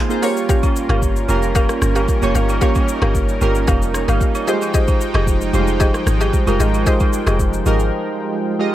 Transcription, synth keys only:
Already playing: A#3 D#4 F4 G#4 C5
0.09 A#3 D#4 F4 G#4 C5
0.22 A#3 C#4 F4 G4 C#5
1.28 A#3 C#4 F4 G4 A#4
2.22 A#3 C#4 F4 G4 C#5
2.61 A#3 C#4 F4 G4 C#5
3.41 A#3 C#4 F4 G4 A#4
3.95 F4 C#5
4.09 F5
4.35 F4 C#5
4.47 G3 D#4 F4 G4 C5
4.53 G#3
5.53 G3 D#4 F4 G4 C5
5.60 G#3
6.47 G#3 D#4 F4 G4 A#4
6.86 G#3 D#4 F4 G4 C5
7.66 G#3 D#4 F4 G4 A#4
8.59 G#3 D#4 F4 G4 D#5

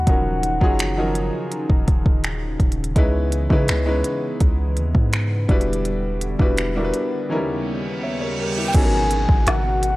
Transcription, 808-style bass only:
0.07 D#1
0.61 F#1
1.70 D#1
2.60 D#1
2.96 C#2
3.50 C#3
3.69 C#2
4.41 C#2
4.77 D#2
4.95 G#2
5.49 E1
6.40 E1
8.75 G#1
9.29 G#1
9.47 G#1

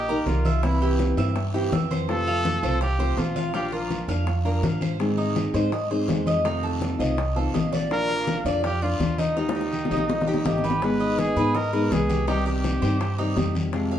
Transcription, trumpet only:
Already playing: G4
0.27 F4
0.64 E4
0.82 E4
2.10 A4
2.82 G4
3.18 F4
3.55 G4
3.73 F4
7.93 A#4
8.65 G4
8.83 F4
9.19 D#4
10.46 G4
10.83 B4
11.19 G#4
11.56 A#4
11.93 G#4
12.29 G4
12.47 G4

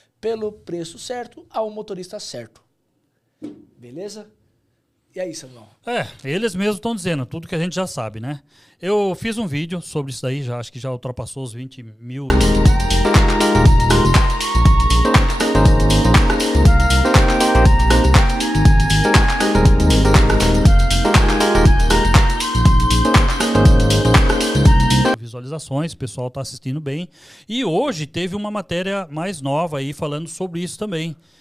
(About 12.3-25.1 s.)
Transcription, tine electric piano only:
Already playing: G#3 C4 D#4 G4 A#4
13.05 G#3 D#4 F4 G4 A#4
13.40 G#3 D#4 F4 G4 A#4
13.55 G#3 D#4 F4 G4 A#4
13.90 G#3 D#4 F4 G4 A#4
15.05 A#3 C#4 D#4 G#4 C5
15.40 A#3 C#4 D#4 G#4 D#5
15.55 A#3 C#4 D#4 G#4 C5
16.04 A#3 C#4 D#4 G#4 C5
17.05 A#3 C4 D#4 G4 C5
17.40 A#3 C4 D#4 G4 C5
17.55 A#3 C4 D#4 G4 C5
17.90 A#3 C4 D#4 G4 C5
19.05 G#3 C4 D#4 G4 A#4
19.40 G#3 C4 D#4 G4 D#5
19.55 G3 G#3 C4 D#4 A#4
20.04 G#3 C4 D#4 G4 A#4
21.05 G#3 D#4 F4 G4 A#4
21.40 G#3 D#4 F4 G4 A#4
21.55 G#3 D#4 F4 G4 A#4
21.90 G#3 D#4 F4 G4 A#4
23.05 A#3 C#4 D#4 G#4 C5
23.40 A#3 C#4 D#4 G#4 D#5
23.55 A#3 C#4 D#4 G#4 C5
24.04 A#3 C#4 D#4 G#4 C5
25.05 A#3 C4 D#4 G4 C5

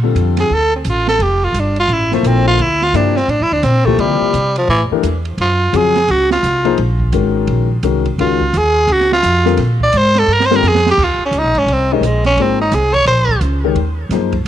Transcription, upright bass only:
Already playing: A#2
0.15 F2
0.50 D2
0.85 A1
1.19 F1
1.52 G1
1.88 A1
2.23 A#1
2.58 D2
2.93 G2
3.28 A2
3.40 F2
3.51 D2
3.63 A#2
3.98 D3
4.21 muted upright bass stroke
4.33 C3
4.68 A2
4.91 muted upright bass stroke
5.03 E2
5.38 F#2
5.73 F2
6.08 C#2
6.43 C2
6.78 A#1
7.13 G#1
7.47 A#1
7.83 C2
8.18 C#2
8.53 D#2
8.87 C#2
9.23 F2
9.58 A#2
9.93 G#2
10.27 G2
10.62 F2
10.97 D#2
11.19 muted upright bass stroke
11.31 C#2
11.44 A#1
11.55 G#1
11.66 C2
12.01 A#1
12.37 G#1
12.72 C2
13.05 A#1
13.41 C#2
13.75 D#2
14.09 F#2

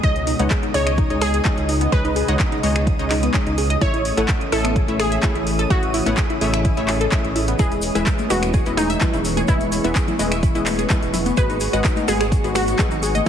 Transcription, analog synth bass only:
0.04 C#2
0.39 C#2
0.74 C#2
1.10 C#2
1.58 C#2
1.92 C#2
2.28 C#2
2.63 C#2
2.99 C#2
3.46 C#2
3.81 A1
4.17 A1
4.52 A1
4.88 A1
5.35 A1
5.70 A1
6.06 A1
6.41 A1
6.77 A1
7.24 A1
7.59 E1
7.95 E1
8.30 E1
8.66 E1
9.13 E1
9.48 E1
9.84 E1
10.19 E1
10.55 E1
11.02 E1
11.37 G#1
11.73 G#1
12.08 G#1
12.44 G#1
12.91 G#1

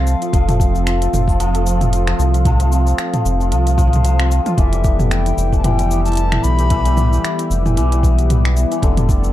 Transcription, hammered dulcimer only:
Already playing: F3 A3 C4 F4
0.22 F3
0.34 F3
0.49 A3
0.61 C4
0.87 F4
1.02 F3
1.28 F3
1.40 F3
1.55 A3
1.67 C4
1.93 F4
2.07 F3
2.34 F3
2.46 F3
2.61 A3
2.72 C4
2.99 F4
3.13 F3
3.40 F3
3.52 F3
3.66 A3
3.78 F3
3.93 C5
4.04 F3
4.20 C4
4.46 F4
4.58 E3
4.73 G3
4.85 B3
5.11 E4
5.26 E4
5.53 E3
5.64 E3
5.79 G3
5.91 B3
6.17 E4
6.33 E4
6.59 E3
6.71 E3
6.85 G3
6.97 B3
7.24 E4
7.39 E4
7.65 E3
7.77 E3
7.92 G3
8.04 B3
8.30 E4
8.45 E4
8.72 E3
8.83 D3
8.98 G3
9.10 A3

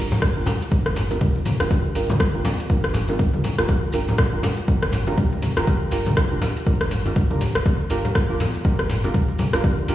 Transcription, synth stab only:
Already playing: D4 F4 G4 A#4
0.36 D4 F4 G4 A#4
0.71 D4 F4 G4 A#4
1.11 D4 F4 G4 A#4
1.60 D4 F4 G4 A#4
1.95 D4 F4 G4 A#4
2.34 D4 F4 G4 A#4
2.70 D4 F4 G4 A#4
3.09 D4 F4 G4 A#4
3.58 D4 F4 G4 A#4
3.94 D4 F4 G4 A#4
4.33 D4 F4 G4 A#4
4.68 D4 F4 G4 A#4
5.07 D4 F4 G4 A#4
5.57 D4 F4 G4 A#4
5.92 D4 F4 G4 A#4
6.31 D4 F4 G4 A#4
6.66 D4 F4 G4 A#4
7.06 D4 F4 G4 A#4
7.30 D4 F4 G4 A#4
7.90 D4 F4 G4 A#4
8.30 D4 F4 G4 A#4
8.65 D4 F4 G4 A#4
9.04 D4 F4 G4 A#4
9.54 D4 F4 G4 A#4
9.89 D4 F4 G4 A#4

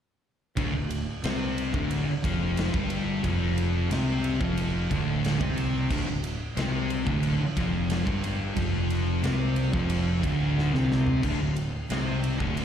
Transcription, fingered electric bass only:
0.58 D1
0.75 D1
1.25 C2
1.74 D1
2.08 muted fingered electric bass stroke
2.25 F1
2.74 G1
3.24 F1
3.91 C2
4.41 F1
4.91 D1
5.41 C2
5.91 D1
6.08 D1
6.57 C2
7.07 D1
7.41 muted fingered electric bass stroke
7.57 F1
8.07 G1
8.57 F1
9.25 C2
9.74 F1
10.24 D1
10.74 C2
11.24 D1
11.40 D1
11.90 C2
12.41 D1

